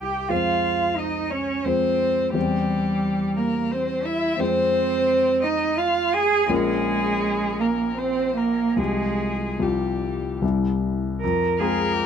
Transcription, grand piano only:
0.00 0.26 C2 soft
0.00 0.27 G3 soft
0.00 0.27 E4 soft
0.00 0.27 A#4 soft
0.30 1.62 F2 soft
0.30 1.62 G#3 soft
0.30 1.62 C4 soft
0.30 1.62 C5 soft
1.65 2.33 F2 soft
1.65 2.33 G#3 soft
1.65 2.33 C4 soft
1.65 2.33 C5 soft
2.34 4.35 E2 soft
2.34 4.35 G3 soft
2.34 4.35 C4 soft
2.34 4.36 C5 soft
4.38 6.45 F2 medium
4.38 6.45 G#3 soft
4.38 6.46 C4 soft
4.38 6.46 C5 soft
6.48 8.73 A#1 medium
6.48 8.74 F3 soft
6.48 8.74 C#4 soft
6.48 8.74 A#4 medium
8.76 9.58 C2 soft
8.76 9.58 F3 soft
8.76 9.58 F4 soft
8.76 9.59 G4 soft
9.59 10.39 C2 soft
9.59 10.39 F3 soft
9.59 10.39 F4 soft
9.59 10.40 G4 soft
10.42 11.19 C2 medium
10.42 11.20 G3 soft
10.42 11.20 E4 soft
10.42 11.20 G4 soft
11.24 11.58 F2 medium
11.60 12.06 G#3 medium
11.60 12.06 C4 medium
11.60 12.06 F4 medium

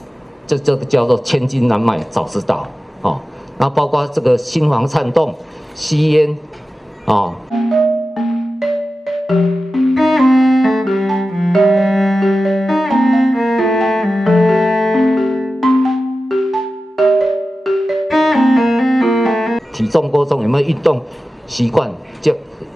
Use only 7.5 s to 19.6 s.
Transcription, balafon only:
7.50 7.94 A#3 medium
7.50 8.16 F5 medium
7.71 8.39 D#5 medium
8.17 8.62 A#3 medium
8.62 8.84 D5 medium
9.07 9.74 D5 medium
9.29 9.74 F3 medium
9.29 9.97 G4 medium
9.74 10.18 C4 medium
10.19 10.65 C4 medium
10.19 10.87 C6 medium
10.87 11.32 G4 medium
11.09 11.77 A5 medium
11.55 12.00 G4 medium
11.55 12.23 D#5 medium
11.77 12.44 D5 medium
12.22 12.68 G4 medium
12.45 13.13 D5 medium
12.90 13.36 A#3 medium
12.90 13.59 A#5 medium
13.13 13.81 F5 medium
13.58 14.04 F4 medium
13.81 14.49 G5 medium
14.26 14.72 F3 medium
14.26 14.95 A4 medium
14.49 15.16 G4 medium
14.94 15.40 C4 medium
15.17 15.85 G4 medium
15.63 16.08 C4 medium
15.63 16.31 C6 medium
15.85 16.53 G5 medium
16.31 16.76 G4 medium
16.53 17.21 A5 medium
16.98 17.44 G4 medium
16.98 17.67 D#5 medium
17.21 17.88 D5 medium
17.66 18.12 G4 medium
17.89 18.57 D5 medium
18.35 18.80 A#3 medium
18.35 19.03 A#5 medium
18.58 19.26 F5 medium
19.03 19.48 F4 medium
19.26 19.59 G5 medium

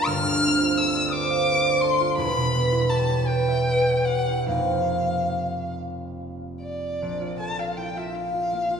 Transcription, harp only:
0.00 0.60 F4 medium
0.00 0.94 D5 medium
0.00 1.29 F5 medium
0.06 2.21 G1 medium
0.25 2.21 D2 medium
0.43 2.21 C4 medium
0.61 1.99 F4 medium
0.78 1.82 A4 medium
0.95 1.64 D5 medium
1.12 1.46 C5 medium
1.30 2.21 F5 medium
1.47 2.21 C5 medium
1.65 2.21 D5 medium
1.83 2.21 A4 medium
2.00 2.21 F4 medium
2.17 4.54 E1 medium
2.17 4.54 E2 medium
2.36 4.54 B2 medium
2.55 4.54 B3 medium
2.72 4.29 E4 medium
2.91 4.08 G4 medium
3.10 3.87 C#5 medium
3.29 3.67 B4 medium
3.49 4.54 E5 medium
3.68 4.54 B4 medium
3.89 4.54 C#5 medium
4.09 4.48 G4 medium
4.30 4.55 E4 medium
4.46 7.03 F2 medium
4.46 8.37 A#3 soft
4.46 7.04 D#4 soft
4.46 7.05 G4 soft
4.50 7.05 F1 soft
4.50 7.05 C5 soft
7.02 8.79 A#1 soft
7.21 7.58 F4 soft
7.40 8.79 A4 soft
7.59 7.96 F4 soft
7.78 8.10 E4 soft
7.97 8.33 F4 soft
8.15 8.47 E4 soft
8.34 8.69 F4 soft
8.52 8.79 A#3 soft
8.71 8.79 F4 soft

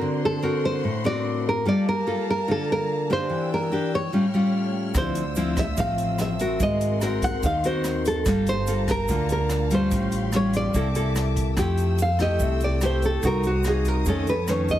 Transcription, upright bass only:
4.94 5.73 D2 medium
5.77 6.56 A1 medium
6.60 7.39 G#1 medium
7.43 8.22 D#2 medium
8.26 9.04 G1 loud
9.09 9.87 D2 medium
9.91 10.70 A1 loud
10.74 11.53 C2 medium
11.57 12.36 F2 loud
12.40 13.19 C2 medium
13.23 14.02 C2 loud
14.06 14.80 F2 medium

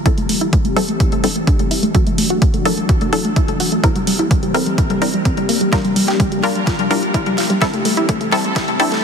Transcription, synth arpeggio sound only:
0.06 0.14 E4 loud
0.18 0.25 A3 medium
0.29 0.37 A3 medium
0.41 0.49 E4 medium
0.53 0.61 A3 medium
0.65 0.73 A3 medium
0.77 0.85 A4 medium
0.88 0.96 A3 medium
1.00 1.08 E4 medium
1.12 1.20 A3 medium
1.24 1.32 D4 medium
1.36 1.44 A3 medium
1.47 1.55 D4 medium
1.59 1.67 A3 medium
1.71 1.79 E4 medium
1.83 1.91 A3 medium
1.95 2.03 F#4 medium
2.07 2.14 A3 medium
2.18 2.26 A3 medium
2.30 2.38 F#4 medium
2.42 2.50 A3 medium
2.54 2.62 A3 medium
2.65 2.73 A#4 medium
2.77 2.85 A3 medium
2.89 2.97 F#4 medium
3.01 3.09 A3 medium
3.13 3.21 E4 medium
3.25 3.33 A3 medium
3.36 3.44 E4 medium
3.48 3.56 A3 medium
3.60 3.68 F#4 medium
3.72 3.80 A3 medium
3.84 3.92 E4 medium
3.96 4.03 G3 medium
4.07 4.15 G3 medium
4.19 4.27 E4 medium
4.31 4.39 G3 medium
4.43 4.51 G3 medium
4.54 4.62 A4 medium
4.66 4.74 G3 medium
4.78 4.86 E4 medium
4.90 4.98 G3 medium
5.02 5.10 D4 medium
5.14 5.21 G3 medium
5.25 5.33 C4 medium
5.37 5.45 G3 medium
5.49 5.57 A#3 medium
5.61 5.69 G3 medium
5.72 5.81 F4 loud
5.84 5.92 G3 medium
5.96 6.04 G3 medium
6.08 6.16 G4 medium
6.20 6.28 G3 medium
6.32 6.40 G3 medium
6.43 6.51 A#4 medium
6.55 6.63 G3 medium
6.67 6.75 F4 medium
6.79 6.87 G3 medium
6.91 6.99 E4 medium
7.03 7.10 G3 medium
7.14 7.22 E4 medium
7.26 7.34 G3 medium
7.38 7.46 F4 medium
7.50 7.58 G3 medium
7.62 7.70 E4 medium
7.74 7.81 A3 medium
7.85 7.93 A3 medium
7.97 8.05 E4 medium
8.09 8.17 A3 medium
8.21 8.29 A3 medium
8.32 8.40 A4 medium
8.44 8.52 A3 medium
8.56 8.64 E4 medium
8.68 8.76 A3 medium
8.80 8.88 D4 medium
8.92 9.00 A3 medium

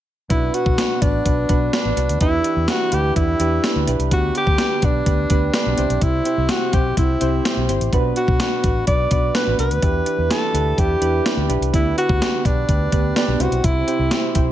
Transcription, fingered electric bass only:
0.30 0.48 B1 medium
0.66 0.75 B1 medium
1.02 1.20 A1 medium
1.26 1.44 B1 medium
1.49 1.67 B1 medium
1.85 1.94 A1 medium
1.96 2.06 C2 medium
2.09 2.18 D2 medium
2.21 2.39 E2 medium
2.56 2.65 E2 medium
2.92 3.10 D2 medium
3.16 3.34 E2 medium
3.39 3.58 E2 medium
3.76 3.85 D2 medium
3.87 3.96 B1 medium
3.99 4.08 C2 medium
4.11 4.29 D2 medium
4.47 4.56 D2 medium
4.82 5.00 B1 medium
5.06 5.24 D2 medium
5.30 5.48 D2 medium
5.66 5.75 B1 medium
5.78 5.87 C2 medium
5.90 5.99 B1 medium
6.02 6.20 C2 medium
6.38 6.47 C2 medium
6.73 6.91 B1 medium
6.97 7.15 C2 medium
7.21 7.39 C2 medium
7.57 7.66 B1 medium
7.68 7.77 G1 medium
7.80 7.89 A1 medium
7.93 8.10 B1 medium
8.28 8.37 B1 medium
8.64 8.82 A1 medium
8.87 9.05 B1 medium
9.11 9.29 B1 medium
9.47 9.56 A1 medium
9.58 9.68 C2 medium
9.71 9.80 D2 medium
9.83 10.01 E2 medium
10.18 10.27 E2 loud
10.54 10.72 D2 medium
10.78 10.96 E2 medium
11.01 11.19 E2 medium
11.37 11.46 D2 medium
11.49 11.58 B1 medium
11.61 11.70 C2 medium
11.73 11.91 D2 medium
12.09 12.18 D2 medium
12.45 12.63 B1 medium
12.69 12.86 D2 medium
12.92 13.10 D2 medium
13.28 13.37 B1 medium
13.40 13.49 C2 medium
13.51 13.60 B1 medium
13.64 13.82 C2 medium
13.99 14.08 C2 medium
14.36 14.51 B1 medium

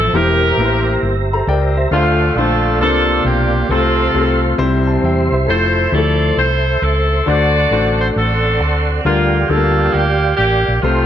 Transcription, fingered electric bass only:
0.13 0.51 E1 medium
0.57 0.96 A1 medium
1.03 1.41 G1 medium
1.47 1.85 C#2 medium
1.91 2.29 D2 medium
2.36 2.80 A#1 medium
2.80 3.18 C2 medium
3.25 3.63 B1 medium
3.69 4.07 C2 medium
4.14 4.52 C2 medium
4.59 4.97 C2 medium
5.03 5.28 E2 medium
5.32 5.45 C2 medium
5.48 5.86 F1 medium
5.92 6.30 D2 medium
6.37 6.75 C2 medium
6.82 7.20 C#2 medium
7.27 7.65 D2 medium
7.71 8.09 A1 medium
8.16 8.60 A1 medium
8.60 8.98 D2 medium
9.05 9.43 D2 medium
9.49 9.88 D2 medium
9.94 10.32 D2 medium
10.38 10.64 A1 medium
10.68 10.81 A#1 medium
10.83 11.05 C2 medium

